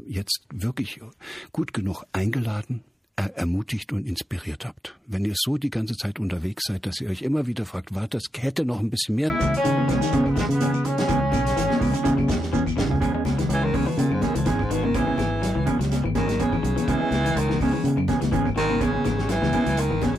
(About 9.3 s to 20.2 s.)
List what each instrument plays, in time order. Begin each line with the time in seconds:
Already playing: tenor saxophone E4, trumpet E4
9.30 muted clean electric guitar stroke, high conga
9.39 fingered electric bass C#2, clean electric guitar E3, muted clean electric guitar stroke, kick, closed hi-hat, high conga, claves, shekere
9.54 tenor saxophone C#4, trumpet C#4, closed hi-hat, shekere
9.64 fingered electric bass C#3, clean electric guitar D#3, muted clean electric guitar stroke, closed hi-hat, shekere
9.77 clean electric guitar E3 B3 C#4 G#4, high conga
9.88 fingered electric bass C#2, clean electric guitar E3 B3 C#4 G#4, trumpet C#4, tenor saxophone C#4, snare, closed hi-hat, low conga, claves, shekere
10.01 clean electric guitar D#3, muted clean electric guitar stroke, snare, closed hi-hat, shekere
10.12 fingered electric bass C#3, clean electric guitar B3 C#4 G#4, muted clean electric guitar stroke, kick, closed hi-hat, high conga, shekere
10.25 clean electric guitar C#3, tenor saxophone B3, muted clean electric guitar stroke, kick, low conga, claves
10.30 trumpet B3
10.36 clean electric guitar E3, tenor saxophone G#3, trumpet G#3, muted clean electric guitar stroke, kick, snare, closed hi-hat, high conga, shekere
10.49 fingered electric bass C#3, tenor saxophone B3, closed hi-hat, shekere
10.53 trumpet B3
10.60 clean electric guitar E3 B3 C#4 G#4, closed hi-hat, high conga, shekere
10.73 muted clean electric guitar stroke, claves, shekere
10.84 tenor saxophone C#4, trumpet C#4, muted clean electric guitar stroke, closed hi-hat, low conga, shekere
10.97 clean electric guitar B3 C#4 G#4, snare, closed hi-hat
11.07 fingered electric bass C#2, clean electric guitar E3 B3 C#4 G#4, kick, closed hi-hat, claves, shekere
11.21 muted clean electric guitar stroke
11.31 fingered electric bass B1, clean electric guitar C#3, muted clean electric guitar stroke, kick, closed hi-hat, high conga, claves, shekere
11.46 snare, closed hi-hat, shekere
11.56 fingered electric bass G#1, clean electric guitar E3, muted clean electric guitar stroke, snare, closed hi-hat, shekere
11.68 clean electric guitar B3 C#4 G#4, snare, high conga
11.79 fingered electric bass C#2, clean electric guitar E3 B3 C#4 G#4, kick, open hi-hat, low conga, claves, shekere
11.93 clean electric guitar C#3, muted clean electric guitar stroke, closed hi-hat, shekere
12.03 fingered electric bass C#3, clean electric guitar E3 B3 C#4 G#4, kick, closed hi-hat, high conga, shekere
12.16 clean electric guitar F#3, muted clean electric guitar stroke, kick, high conga, claves
12.28 fingered electric bass E2, clean electric guitar G#3, muted clean electric guitar stroke, kick, snare, closed hi-hat, high conga, shekere
12.42 snare, shekere
12.53 clean electric guitar E3 B3 C#4 G#4, kick, high conga, shekere
12.66 muted clean electric guitar stroke, kick, claves, shekere
12.77 fingered electric bass G#1, clean electric guitar C#3, muted clean electric guitar stroke, snare, low conga, shekere
12.89 fingered electric bass C#2, clean electric guitar B3 C#4 G#4, floor tom
13.00 fingered electric bass C#2, clean electric guitar E3 B3 C#4 G#4, kick, closed hi-hat, claves
13.14 clean electric guitar G#3 B3 C#4 G#4
13.25 fingered electric bass C#2, muted clean electric guitar stroke, snare, closed hi-hat, high conga, claves
13.38 clean electric guitar E3, snare, closed hi-hat
13.49 fingered electric bass C#2, baritone saxophone E3, muted clean electric guitar stroke, closed hi-hat
13.62 baritone saxophone D#3, clean electric guitar E3, muted clean electric guitar stroke
13.73 fingered electric bass C#2, baritone saxophone C#3, clean electric guitar E3 B3 C#4 G#4, kick, open hi-hat, high conga, low conga, claves
13.86 baritone saxophone B2, clean electric guitar E3, muted clean electric guitar stroke
13.97 baritone saxophone A#2, fingered electric bass C#3, closed hi-hat, high conga
14.10 fingered electric bass F#2, baritone saxophone G#2, clean electric guitar C#3, muted clean electric guitar stroke, claves
14.22 baritone saxophone F#2, clean electric guitar E3 B3 C#4 G#4, kick, snare, closed hi-hat, high conga
14.35 fingered electric bass C#2, baritone saxophone F2, clean electric guitar E3, muted clean electric guitar stroke, closed hi-hat
14.46 fingered electric bass G#1, baritone saxophone E2, clean electric guitar E3 B3 C#4 G#4, kick, snare, closed hi-hat
14.59 baritone saxophone G#2, kick, claves
14.70 baritone saxophone B2, clean electric guitar D#3, muted clean electric guitar stroke, closed hi-hat, low conga
14.83 clean electric guitar C#3, baritone saxophone D#3, muted clean electric guitar stroke, high conga
14.94 clean electric guitar E3 B3 C#4 G#4, baritone saxophone E3, kick, closed hi-hat, claves
15.07 clean electric guitar C#3 B3 C#4 G#4
15.18 fingered electric bass G#1, clean electric guitar E3, muted clean electric guitar stroke, snare, closed hi-hat, high conga, claves
15.42 clean electric guitar F#3, muted clean electric guitar stroke, snare, closed hi-hat
15.55 fingered electric bass C#2, clean electric guitar E3, muted clean electric guitar stroke
15.66 clean electric guitar E3 B3 C#4 G#4, kick, closed hi-hat, high conga, low conga, claves
15.79 fingered electric bass C#2, clean electric guitar F#3, muted clean electric guitar stroke, snare, closed hi-hat
15.91 snare, closed hi-hat, high conga
16.03 fingered electric bass G#1, clean electric guitar E3, muted clean electric guitar stroke, claves
16.15 baritone saxophone D#3, clean electric guitar E3 B3 C#4 G#4, kick, snare, closed hi-hat, high conga
16.28 clean electric guitar F#3, muted clean electric guitar stroke, snare, closed hi-hat, high conga
16.39 baritone saxophone C#3, clean electric guitar E3 B3 C#4 G#4, kick, closed hi-hat
16.53 clean electric guitar E3, kick, claves
16.63 fingered electric bass B1, clean electric guitar F#3, muted clean electric guitar stroke, closed hi-hat, low conga
16.76 clean electric guitar E3, muted clean electric guitar stroke, closed hi-hat, high conga
16.88 fingered electric bass C#2, clean electric guitar E3 B3 C#4 G#4, baritone saxophone E3, kick, closed hi-hat, claves
17.00 clean electric guitar G#3 B3 C#4 G#4
17.11 fingered electric bass C#2, muted clean electric guitar stroke, snare, closed hi-hat, high conga, claves
17.25 clean electric guitar E3, closed hi-hat, low conga
17.35 fingered electric bass C#2, baritone saxophone D#3, muted clean electric guitar stroke, closed hi-hat
17.49 clean electric guitar E3, muted clean electric guitar stroke, snare, high conga
17.60 fingered electric bass C#2, baritone saxophone C#3, clean electric guitar E3 B3 C#4 G#4, kick, open hi-hat, high conga, low conga, claves
17.73 clean electric guitar E3, muted clean electric guitar stroke
17.84 fingered electric bass C#3, closed hi-hat, high conga
17.97 fingered electric bass F#2, clean electric guitar C#3, muted clean electric guitar stroke, claves
18.08 clean electric guitar E3 B3 C#4 G#4, kick, snare, closed hi-hat, high conga
18.20 fingered electric bass C#2, clean electric guitar E3, snare, closed hi-hat, high conga
18.32 fingered electric bass G#1, clean electric guitar E3 B3 C#4 G#4, kick, closed hi-hat
18.46 kick, claves
18.56 clean electric guitar D#3, baritone saxophone D#3, muted clean electric guitar stroke, snare, closed hi-hat, low conga
18.69 clean electric guitar C#3, muted clean electric guitar stroke, high conga
18.80 baritone saxophone C#3, clean electric guitar E3 B3 C#4 G#4, kick, closed hi-hat, claves
18.93 clean electric guitar C#3 B3 C#4 G#4
19.04 fingered electric bass G#1, clean electric guitar E3, muted clean electric guitar stroke, snare, closed hi-hat, high conga, claves
19.18 snare, low conga
19.28 baritone saxophone E3, clean electric guitar F#3, muted clean electric guitar stroke, snare, closed hi-hat
19.42 fingered electric bass C#2, clean electric guitar E3, muted clean electric guitar stroke, snare, high conga
19.53 clean electric guitar E3 B3 C#4 G#4, kick, closed hi-hat, high conga, low conga, claves
19.66 fingered electric bass C#2, clean electric guitar F#3, muted clean electric guitar stroke, closed hi-hat
19.77 baritone saxophone D#3, closed hi-hat
19.90 fingered electric bass G#1, clean electric guitar E3, muted clean electric guitar stroke, claves
20.02 baritone saxophone C#3, clean electric guitar E3 B3 C#4 G#4, kick, snare, closed hi-hat, high conga
20.15 clean electric guitar F#3, muted clean electric guitar stroke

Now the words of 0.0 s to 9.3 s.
jetzt wirklich gut genug eingeladen, ermutigt und inspiriert habt. Wenn ihr so die ganze Zeit unterwegs seid, dass ihr euch immer wieder fragt, war das hätte noch ein bisschen mehr